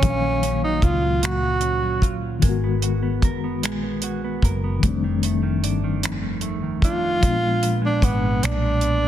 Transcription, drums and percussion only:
0.03 kick medium
0.03 closed hi-hat medium
0.43 closed hi-hat soft
0.82 kick medium
0.82 closed hi-hat soft
1.23 finger snap medium
1.23 closed hi-hat medium
1.61 closed hi-hat soft
2.02 kick medium
2.02 closed hi-hat soft
2.42 kick medium
2.42 closed hi-hat medium
2.82 closed hi-hat soft
3.22 kick medium
3.22 closed hi-hat soft
3.63 finger snap medium
3.63 closed hi-hat medium
4.02 closed hi-hat soft
4.42 kick medium
4.42 closed hi-hat soft
4.83 kick medium
4.83 closed hi-hat medium
5.23 closed hi-hat soft
5.64 closed hi-hat soft
6.03 finger snap medium
6.03 closed hi-hat medium
6.41 closed hi-hat soft
6.82 kick medium
6.82 closed hi-hat soft
7.23 kick medium
7.23 closed hi-hat medium
7.63 closed hi-hat soft
8.02 kick medium
8.02 closed hi-hat soft
8.43 finger snap loud
8.43 closed hi-hat medium
8.81 closed hi-hat soft

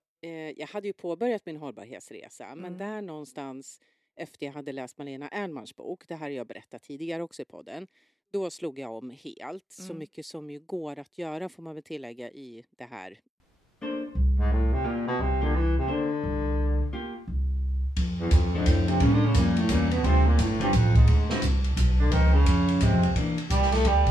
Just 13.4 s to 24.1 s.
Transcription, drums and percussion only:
17.97 kick soft
17.97 ride soft
18.31 kick soft
18.31 hi-hat pedal medium
18.31 ride soft
18.66 kick soft
18.66 hi-hat pedal soft
18.66 ride medium
18.88 ride soft
19.00 kick soft
19.00 ride soft
19.34 kick soft
19.34 hi-hat pedal medium
19.34 ride medium
19.57 ride soft
19.69 kick soft
19.69 hi-hat pedal medium
19.69 ride medium
19.91 ride soft
20.04 kick soft
20.04 ride soft
20.39 kick soft
20.39 hi-hat pedal soft
20.39 ride medium
20.61 ride soft
20.73 kick soft
20.73 hi-hat pedal medium
20.73 ride medium
20.95 kick soft
20.95 ride soft
21.07 ride soft
21.29 snare soft
21.42 kick soft
21.42 hi-hat pedal soft
21.42 ride medium
21.64 ride soft
21.77 kick soft
21.77 hi-hat pedal medium
21.77 ride medium
22.11 kick soft
22.11 ride soft
22.46 kick soft
22.46 hi-hat pedal soft
22.46 ride medium
22.68 ride soft
22.81 kick soft
22.81 hi-hat pedal soft
22.81 ride medium
23.03 ride soft
23.16 kick soft
23.16 ride soft
23.38 ride soft
23.50 kick soft
23.50 hi-hat pedal soft
23.50 ride medium
23.62 snare soft
23.72 snare soft
23.72 ride soft
23.85 kick soft
23.85 ride soft
24.07 kick soft
24.07 ride soft

